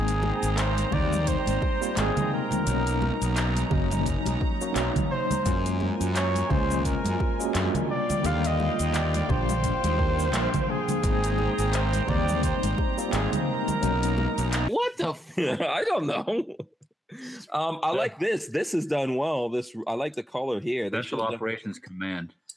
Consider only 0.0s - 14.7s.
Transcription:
Already playing: G#1 G#3 A#3 C4 D#4 G#4 C5 G5 A#5
0.08 closed hi-hat, shaker
0.23 high bongo, high conga
0.43 G#1, closed hi-hat, shaker
0.58 C5, clap, closed hi-hat, shaker
0.77 closed hi-hat, high conga, shaker
0.91 D#2 G3 A#3 C4 D#4 D5, kick, low conga
1.13 mid tom, shaker
1.27 C5, kick, closed hi-hat, shaker
1.46 G#1, closed hi-hat, high conga, shaker
1.62 kick, high bongo
1.81 G3 A#3 C4 F4, shaker
1.96 G#1 G#3 A#3 C4 D#4 G#4, clap, closed hi-hat, high conga, shaker
2.17 closed hi-hat, mid tom, low conga, shaker
2.33 A#4
2.51 closed hi-hat, mid tom, high conga, low conga, shaker
2.65 B1 F#3 A#3 C#4 D#4 A#5, closed hi-hat, shaker
2.87 closed hi-hat, shaker
3.02 high bongo, high conga
3.22 B1, closed hi-hat, shaker
3.36 clap, closed hi-hat, shaker
3.56 closed hi-hat, high conga, shaker
3.70 F#1 F#3 A#3 C#4 D#4, kick, high bongo, low conga
3.91 closed hi-hat, mid tom, shaker
4.06 kick, closed hi-hat, shaker
4.25 B1, closed hi-hat, high bongo, high conga, shaker
4.41 kick
4.61 F#3 A#3 C#4 F#4, shaker
4.75 B1 F#3 A#3 C#4 D#4, clap, closed hi-hat, high conga, shaker
4.96 kick, closed hi-hat, mid tom, low conga, shaker
5.11 C5
5.31 closed hi-hat, high conga, low conga, shaker
5.44 F#2 G#3 A#3 C#4 F4 A#4 G#5, kick, closed hi-hat, shaker
5.66 closed hi-hat, shaker
5.80 high bongo, high conga
6.01 F#2, closed hi-hat, shaker
6.16 C#5, clap, closed hi-hat, shaker
6.36 closed hi-hat, high conga, shaker
6.48 C#2 G#3 A#3 C#4 F4 C5, kick, low conga
6.71 mid tom, shaker
6.85 A#4, kick, closed hi-hat, shaker
7.04 F#2, closed hi-hat, high conga, shaker
7.20 kick, high bongo
7.39 G#3 A#3 C#4 F#4, shaker
7.54 F#2 G3 A#3 D4 F4, clap, closed hi-hat, high conga, shaker
7.75 closed hi-hat, mid tom, low conga, shaker
7.90 D5 F5 G5
8.10 closed hi-hat, mid tom, high conga, low conga, shaker
8.23 D#2 D3 G3 A#3 F4 F5, closed hi-hat, shaker
8.44 D#5, closed hi-hat, shaker
8.60 high bongo, high conga
8.79 D#2, closed hi-hat, shaker
8.94 D5, clap, closed hi-hat, shaker
9.14 D5, closed hi-hat, high conga, shaker
9.28 A#1 G3 A#3 D4 F4 C5, kick, high bongo, low conga
9.49 closed hi-hat, mid tom, shaker
9.64 kick, closed hi-hat, shaker
9.84 D#2, closed hi-hat, high bongo, high conga, shaker
9.98 G3 A#3 D4 A#4, kick
10.19 shaker
10.33 A#1, clap, closed hi-hat, high conga, shaker
10.54 kick, closed hi-hat, mid tom, low conga, shaker
10.68 F3 A#3 D4 G#4 G5
10.88 closed hi-hat, high conga, low conga, shaker
11.02 G#1 G#3 A#3 C4 D#4 C5 G5 A#5, kick, closed hi-hat, shaker
11.24 closed hi-hat, shaker
11.38 high bongo, high conga
11.58 G#1, closed hi-hat, shaker
11.73 C5, clap, closed hi-hat, shaker
11.93 closed hi-hat, high conga, shaker
12.07 D#2 G3 A#3 C4 D#4 D5, kick, low conga
12.28 mid tom, shaker
12.43 C5, kick, closed hi-hat, shaker
12.63 G#1, closed hi-hat, high conga, shaker
12.78 kick, high bongo
12.97 G3 A#3 C4 F4, shaker
13.12 G#1 G#3 A#3 C4 D#4 G#4, clap, closed hi-hat, high conga, shaker
13.33 closed hi-hat, mid tom, low conga, shaker
13.49 A#4
13.68 closed hi-hat, mid tom, high conga, low conga, shaker
13.81 B1 F#3 A#3 C#4 D#4, closed hi-hat, shaker
14.03 closed hi-hat, shaker
14.18 high bongo, high conga
14.38 B1, closed hi-hat, shaker
14.53 clap, closed hi-hat, shaker

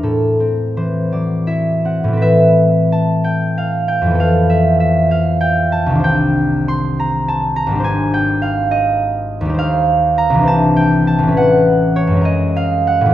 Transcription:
Already playing: E4 A#4 C5
0.03 A2 A4
0.40 C4
0.77 E3 C5
1.12 F#3 D5
1.47 E4 E5
1.85 C4 F#5
2.04 A2
2.08 E3
2.13 C4
2.17 B4
2.22 E5
2.92 A5
3.24 G5
3.58 F5
3.88 G5
4.02 F2
4.06 E3
4.11 B3
4.15 A4
4.20 F5
4.50 E5
4.80 E5
5.11 F5
5.41 G5
5.72 A5
5.86 C2
5.91 D#3
5.95 D4
6.00 C5
6.04 G5
6.68 C6
7.00 A#5
7.28 A5
7.56 A#5
7.67 G#1
7.71 G3
7.75 D4
7.80 C5
7.84 G#5
8.14 G5
8.42 F5
8.71 D#5
9.41 D#2
9.45 G3 D#4
9.54 C5
9.59 F5
10.18 A#5
10.30 C2
10.34 E3
10.39 D4
10.43 C5
10.47 A5
10.76 G5
11.07 A5
11.19 A1
11.23 E3
11.28 C#4
11.32 B4
11.37 F#5
11.96 C#5
12.07 F#2
12.12 G#3
12.16 C#4
12.21 A#4
12.25 D#5
12.56 F5
12.87 F#5
13.01 A2
13.06 E3 C4

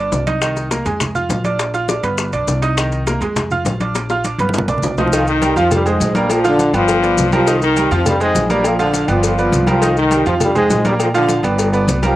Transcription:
Already playing: D4 D5 D6
0.12 C2, high bongo, low bongo, high conga, low timbale, maracas
0.27 D#4 D#5 D#6, high bongo, high conga, high timbale, maracas
0.41 D#3 D#4 D#5, high bongo, high timbale, maracas
0.56 high bongo, high conga, maracas
0.71 A#3 A#4 A#5, high bongo, high conga, high timbale, maracas
0.85 F2 G#3 G#4 G#5, high bongo, high conga, high timbale, maracas
1.00 high bongo, high conga, low conga, high timbale, maracas
1.15 F4 F5 F6, high conga, low conga, maracas
1.29 A#1, high bongo, low bongo, high conga, high timbale, low timbale, maracas
1.44 D4 D5 D6, high bongo, high conga, high timbale, maracas
1.59 high bongo, high conga, high timbale, maracas
1.74 F4 F5 F6, high bongo, high conga, maracas
1.89 D4 D5 D6, high bongo, high conga, high timbale, maracas
2.03 G1 B3 B4 B5, high bongo, high conga, high timbale, maracas
2.18 high bongo, high conga, maracas
2.33 B1 D4 D5 D6, high conga, high timbale, maracas
2.47 C2, high bongo, low bongo, high conga, maracas
2.62 D#4 D#5 D#6, high bongo, high timbale, maracas
2.77 D#3 D#4 D#5, high bongo, high conga, high timbale, maracas
2.92 high bongo, high conga, maracas
3.07 A#3 A#4 A#5, high bongo, high conga, high timbale, maracas
3.21 F2 G#3 G#4 G#5, high bongo, high conga, high timbale, maracas
3.36 high bongo, high conga, low conga, high timbale, maracas
3.51 F4 F5 F6, high conga, low conga, maracas
3.65 A#1, high bongo, low bongo, high conga, high timbale, low timbale, maracas
3.80 D4 D5 D6, high bongo, high conga, high timbale, maracas
3.95 high bongo, high conga, high timbale, maracas
4.09 F4 F5 F6, high bongo, high conga, maracas
4.24 D4 D5 D6, high conga, high timbale, maracas
4.38 G1 B3 B4 B5, high conga, high timbale, maracas
4.49 high conga
4.54 low bongo, high timbale, maracas
4.58 low conga
4.68 B1 D4 D5 D6, low conga, high timbale, maracas
4.78 low conga
4.82 C2, low bongo, low timbale, maracas
4.88 low conga
4.98 F3 D#4 F4 D#5 D#6, low bongo, low conga, low timbale, maracas
5.07 low conga
5.12 D#3 D#4 D#5, cowbell, high conga, low agogo, maracas
5.27 D#3 D#4, high conga, maracas
5.42 G3 G4 A#4, cowbell, high conga, low agogo, maracas
5.56 F2 F3 F4 F5, high conga, low agogo, maracas
5.71 G2 G3, cowbell, high conga, low conga, low agogo, maracas
5.86 G#2 G#3 G#4 C5, high conga, low agogo, maracas
6.00 A#1, cowbell, high conga, low timbale, maracas
6.15 G2 G3 A#3 A#4 D5, cowbell, high conga, low agogo, maracas
6.30 F3 F4, cowbell, high conga, low agogo, maracas
6.44 D3 F3 D4 F4 F5, high conga, low agogo, maracas
6.59 cowbell, high conga, maracas
6.73 G1 F3 B3 F4 B4 D5, cowbell, high conga, low agogo, maracas
6.88 cowbell, high conga, low agogo, maracas
7.02 B3 B4 D5, high conga, maracas
7.17 C2, cowbell, high conga, low timbale, low agogo, maracas
7.32 F3 G3 F4 G4 A#4, cowbell, high conga, low agogo, maracas
7.47 D#3 D#4 D#5, cowbell, low agogo, maracas
7.62 D#3 D#4, high conga, maracas
7.76 G3 G4 A#4, cowbell, high conga, low agogo, maracas
7.91 F2 F3 F4 F5, high conga, low agogo, maracas
8.06 G2 G3, cowbell, high conga, low conga, low agogo, maracas
8.20 G#2 G#3 G#4 C5, high conga, low agogo, maracas
8.35 A#1, cowbell, high conga, low timbale, maracas
8.50 G2 G3 A#3 A#4 D5, cowbell, high conga, low agogo, maracas
8.64 F3 F4, cowbell, high conga, low agogo, maracas
8.79 D3 F3 D4 F4 F5, high conga, low agogo, maracas
8.94 cowbell, high conga, maracas
9.08 G1 F3 B3 F4 B4 D5, cowbell, high conga, low agogo, maracas
9.23 cowbell, high conga, low agogo, maracas
9.38 B3 B4 D5, high conga, maracas
9.52 C2, cowbell, high conga, low agogo, maracas
9.67 F3 G3 F4 G4 A#4, cowbell, high conga, low agogo, maracas
9.82 D#3 D#4 D#5, cowbell, high conga, low agogo, maracas
9.96 D#3 D#4, high conga, maracas
10.11 G3 G4 A#4, cowbell, high conga, low agogo, maracas
10.26 F2 F3 F4 F5, high conga, low agogo, maracas
10.40 G2 G3, cowbell, high conga, low conga, low agogo, maracas
10.55 G#2 G#3 G#4 C5, high conga, low conga, low agogo, maracas
10.70 A#1, cowbell, high conga, low timbale, maracas
10.85 G2 G3 A#3 A#4 D5, cowbell, high conga, low agogo, maracas
10.99 F3 F4, cowbell, high conga, low agogo, maracas
11.14 D3 F3 D4 F4 F5, high conga, low agogo, maracas
11.29 cowbell, high conga, maracas
11.43 G1 B3 B4 D5, cowbell, high conga, low agogo, maracas
11.59 cowbell, high conga, low agogo, maracas
11.73 B3 B4 D5, high conga, maracas
11.87 C2, cowbell, high conga, low timbale, low agogo, maracas
12.02 F3 G3 F4 G4 A#4, cowbell, high conga, low agogo, maracas

